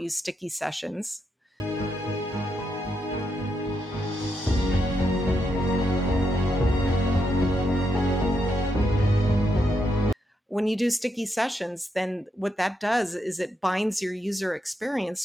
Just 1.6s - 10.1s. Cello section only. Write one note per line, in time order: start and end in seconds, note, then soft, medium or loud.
1.79 1.87 G#2 soft
2.06 2.14 G#2 soft
2.33 2.41 G#2 soft
2.60 2.68 G#2 soft
2.86 2.94 G#2 soft
3.13 3.21 G#2 soft
3.41 3.49 G#2 soft
3.67 3.75 G#2 soft
3.94 4.02 G#2 soft
4.21 4.29 G#2 soft
4.47 8.72 F#2 medium
8.75 10.13 G#2 medium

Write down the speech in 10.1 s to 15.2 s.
When you do sticky sessions, then what that does is it binds your user experience